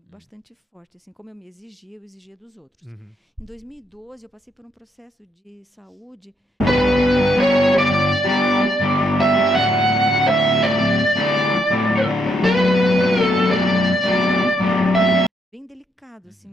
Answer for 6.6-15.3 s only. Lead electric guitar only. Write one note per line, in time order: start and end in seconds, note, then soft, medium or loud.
6.67 7.40 B4 loud
7.40 7.72 C#5 medium
7.78 9.25 D5 loud
9.20 9.54 E5 medium
9.55 10.27 F#5 loud
10.28 10.64 E5 loud
10.63 12.04 D5 loud
12.44 13.21 B4 loud
13.21 13.51 A4 loud
13.51 15.01 D5 loud
14.95 15.27 E5 loud